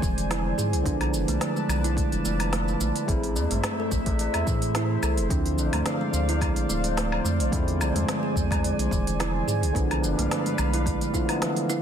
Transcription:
Already playing: D3 F3 G#3 C4 E4 C5 D5 G#5
0.02 E1 E3, kick, shaker
0.18 open hi-hat, shaker
0.31 E4, snare, open hi-hat, low woodblock, shaker
0.58 G#2 G#4, shaker
0.72 B1, open hi-hat, shaker
0.83 B1 D3 F3 B3 D4 B4 D5 A5, kick, open hi-hat, shaker
1.01 open hi-hat, low woodblock
1.13 F1, shaker
1.28 B1 A3, open hi-hat, shaker
1.41 snare, open hi-hat, shaker
1.56 G#3, shaker
1.68 B1, low woodblock, shaker
1.84 E4, open hi-hat, shaker
1.97 kick, open hi-hat, shaker
2.11 F1, open hi-hat, shaker
2.25 F1 A3, shaker
2.40 open hi-hat, low woodblock, shaker
2.53 A3, snare, open hi-hat, shaker
2.68 shaker
2.80 A1 A3, shaker
2.96 open hi-hat, shaker
3.06 A1 A3 C4 E4 G#4 C5 E5, kick, open hi-hat, shaker
3.23 open hi-hat
3.36 E2, tabla na, shaker
3.51 A1 A3, open hi-hat, tabla tin, tabla ge, shaker
3.64 snare, open hi-hat, low woodblock, shaker
3.79 A4, tabla tin
3.92 A1, kick, shaker
4.06 A3, kick, open hi-hat, tabla na, shaker
4.19 open hi-hat, tabla na, shaker
4.34 E2, open hi-hat, low woodblock, shaker
4.47 A2 E3, kick, shaker
4.62 open hi-hat, shaker
4.75 E4, snare, open hi-hat, shaker
5.02 C2 A4, tabla tin, low woodblock, shaker
5.17 E1, open hi-hat, shaker
5.28 D2 D3 F3 C4 D4 D5 F5, kick, open hi-hat, shaker
5.46 open hi-hat
5.58 A1, tabla na, shaker
5.72 D2 A3, open hi-hat, tabla tin, tabla ge, low woodblock, shaker
5.86 snare, open hi-hat, shaker
6.00 G#3, tabla tin
6.13 D2, shaker
6.29 E4, open hi-hat, tabla na, shaker
6.41 kick, open hi-hat, low woodblock, shaker
6.56 A1, open hi-hat, shaker
6.69 D1 A3, shaker
6.84 open hi-hat, tabla na, shaker
6.97 A3, snare, open hi-hat, shaker
7.12 low woodblock
7.24 F2 A3, shaker
7.39 A1, open hi-hat, tabla tin, shaker
7.51 E2 D3 F3 G#3 C4 G#5, kick, open hi-hat, shaker
7.55 E4
7.68 open hi-hat
7.80 B1, tabla na, low woodblock, shaker
7.95 E2 G#3, open hi-hat, tabla tin, tabla ge, shaker
8.09 snare, open hi-hat, shaker
8.23 G#4, tabla tin
8.36 E2, kick, shaker
8.51 G#3, kick, open hi-hat, tabla na, low woodblock, shaker
8.63 open hi-hat, tabla na, shaker
8.78 B1, open hi-hat, shaker
8.91 E1 E3, kick, shaker
9.07 open hi-hat, shaker
9.20 E4, snare, open hi-hat, low woodblock, shaker
9.47 G#2 G#4, tabla tin, shaker
9.62 B1, open hi-hat, shaker
9.73 B1 D3 F3 B3 D4 B4 D5 F5, kick, open hi-hat, shaker
9.91 open hi-hat, low woodblock
10.02 F1, tabla na, tabla ge, shaker
10.18 B1 A3, open hi-hat, tabla tin, tabla ge, shaker
10.31 snare, open hi-hat, shaker
10.45 G#3, open hi-hat, tabla tin, shaker
10.58 B1, low woodblock, shaker
10.73 E4, open hi-hat, tabla na, shaker
10.86 kick, open hi-hat, shaker
11.01 open hi-hat, shaker
11.13 D3 F3 A3 B3 E4 F4, kick, shaker
11.27 D3 A3 B3, open hi-hat, tabla na, low woodblock, shaker
11.42 E3, snare, open hi-hat, shaker
11.56 open hi-hat, shaker
11.69 E4, shaker

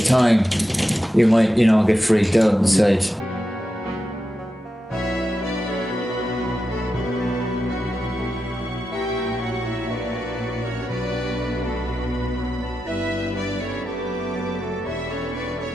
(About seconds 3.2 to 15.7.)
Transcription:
Already playing: F#2 B2 F#3 C#4 G4 C#5
3.31 A#2 F#3 C#4 F#4 A#4
3.60 G3
3.85 C#2 F#3 C#4 F#4
4.12 G3
4.39 F#3
4.65 A#3
4.90 B1 B2 B3 D4 E4 F#4 C#5 E5 B5
5.17 G3
5.42 F#3 D4 B4 D5 B5
5.68 C#4 A4 C#5
5.92 B3 F#4 B4 B5
6.44 E3 B5
6.68 F#3 A3 F#4 A4
6.94 B2 G3 B3 E4 G4 B4 B5 C#6
7.19 A5
7.46 B5
7.69 F#3 D4 F#4
7.93 G3 B3 E4 G4
8.19 A3
8.43 G3
8.68 F#3
8.92 A#1 A#2 E3 F#4 G4 E5 G5 A#5
9.18 A#5
9.40 F#3 F#4 C#5 F#5 A#5
9.64 E4 C#5 E5
9.88 A#3 D4 B4 D5
10.16 A#3
10.40 F#3
10.64 C#4 A#4 C#5
10.89 B1 B2 F#3 D4 B4 D5 B5
11.14 G3
11.39 A3 B5
11.63 A3 B3 F#4 A4
11.88 B3 F#4 B4
12.38 F#3 B5
12.62 A5
12.85 G1 G2 G3 B3 E4 G4 B4 E5 B5
13.35 D4 B4 D5 B5
13.59 C#4 A4 C#5
13.85 F#1 F#2 A3 B3 G4 A4 B4 A5 D6
14.36 F#3 A5
14.60 A3 F#4 A4 A5
14.84 E1 E2 E3 G3 E4 G4 C#5 E5 B5 C#6
15.10 C#4 A4 C#5
15.34 D4 B4 D5
15.59 C#4 A4 C#5

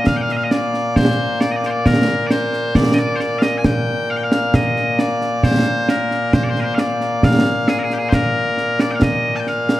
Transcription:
Already playing: A#2 A#3
0.06 F5, concert bass drum, snare
0.16 G5
0.21 F5
0.29 D#5, snare
0.36 F5
0.44 D#5
0.51 D5, snare
0.74 snare
0.96 C5, concert bass drum, snare
1.41 D5, snare
1.51 D#5
1.56 D5
1.63 C5, snare
1.70 D5
1.86 A#4, concert bass drum, snare
2.27 C5 D5, snare
2.53 snare
2.75 D5, concert bass drum, snare
2.94 D#5
2.98 D5
3.16 C5
3.20 D5, snare
3.39 D#5 F5, snare
3.58 G#5
3.64 G5, concert bass drum, snare
4.10 F5
4.17 G5
4.23 F5
4.32 snare
4.54 D#5, concert bass drum, snare
4.76 snare
4.99 D5, snare
5.21 snare
5.43 C5, concert bass drum, snare
5.66 snare
5.89 A#4, snare
6.11 snare
6.33 C5, concert bass drum, snare
6.44 D5
6.49 C5
6.56 snare
6.60 A#4 C5
6.75 F5, snare
6.79 D5
7.01 snare
7.23 F5, concert bass drum, snare
7.68 G#4, snare
7.79 A#4
7.83 G#4
7.90 G4, snare
7.98 G#4
8.09 C5, concert bass drum, snare
8.13 A#4
8.57 snare
8.79 D5, snare
8.91 G5
8.95 F5
9.02 D#5, concert bass drum, snare
9.36 G5 A5
9.47 F5, snare
9.69 snare

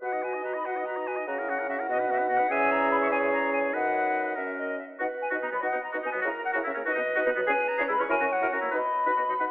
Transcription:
0.01 B2 F#4 B4 D#5 F#5
0.13 D#4 D#5
0.23 F#4 B4 G#5
0.34 D#4 D#5
0.44 F#4 B4 A#5
0.54 D#4 D#5 B5
0.64 B2 F#4 B4 F#5
0.76 D#4 D#5
0.85 F#4 B4 A#5
0.96 D#4 D#5
1.06 F#4 B4 G#5
1.17 D#4 D#5
1.27 C#3 C#4 F#4 F#5 A#5
1.39 E4 A#4
1.48 C#4 F#4 F#5
1.59 E4 A#4
1.68 C#4 F#4 E5
1.79 E4 A#4
1.89 B2 B3 F#4 D#5
1.99 D#4 B4
2.10 B3 F#4 E5
2.18 D#4 B4
2.28 B3 F#4 F#5
2.38 D#4 B4
2.49 E2 C#4 G#4 E5 G#5
2.71 A#5
2.91 B5
3.02 C#6
3.11 C#4 G#4 C#5 G#5
3.32 A#5
3.52 G#5
3.73 F#2 D#4 B4 D#5 F#5
4.35 F#2 C#4 A#4 E5
4.57 D#5
4.78 E5
4.99 B2 D#4 F#4 B4 F#5
5.21 G#5
5.30 B2 D#4 F#4
5.42 B2 B3 D#4 A#5
5.52 B2 F#3 B3 B5
5.61 B2 D#4 F#4 D#5 F#5
5.72 B2 B3 D#4
5.84 A#5
5.92 B2 D#4 F#4
6.03 B2 B3 D#4 G#5
6.12 B2 F#3 B3
6.22 C#3 F#4 A#4 A#5
6.26 E4
6.44 F#5
6.53 C#3 E4 F#4
6.64 C#3 C#4 E4 E5
6.74 C#3 A#3 C#4
6.85 B2 D#4 F#4 B4 D#5
6.95 B2 B3 D#4
7.15 B2 D#4 F#4
7.26 B2 B3 D#4
7.36 B2 F#3 B3
7.47 E2 C#4 G#4 G#5
7.67 A#5
7.78 E2 C#4 G#4
7.89 E2 G#3 E4 B5
7.98 E2 E3 C#4 C#6
8.09 F#2 E4 A#4 C#5 G#5
8.21 F#2 C#4 F#4
8.32 F#5
8.41 F#2 E4 A#4
8.52 F#2 C#4 F#4 A#5
8.61 F#2 A#3 E4
8.71 B2 D#4 B4 D#5
8.76 B5
9.06 B2 D#4 B4
9.17 B2 B3 F#4
9.28 B2 F#3 D#4
9.39 B2 D#4 B4 F#5

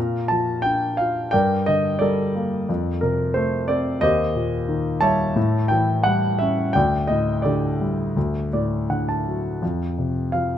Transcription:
Already playing: A#2 D5 F5 A#5
0.28 F3 A5
0.62 D4 G5
0.97 F4 F5
1.31 G2 A#4 D5 G5
1.66 D3 D#5
1.99 G3 A4 A#4 D5
2.35 A#3
2.69 F2
3.01 C3 A#4
3.34 A3 C5
3.68 C4 D5
4.01 D#2 G4 C5 D#5
4.35 A#2
4.68 D#3
5.01 G3 C#5 E5 A5
5.36 A2
5.68 E3 G5
6.03 G3 F#5
6.39 C#4 E5
6.73 D2 D5 G5
7.07 A2 D#5
7.42 D3 G4 A4 D5
7.81 G3
8.17 D2
8.53 A2 D5
8.90 D3 F#5
9.09 A5
9.27 F#3
9.62 F2
9.99 C3
10.32 F3 F5

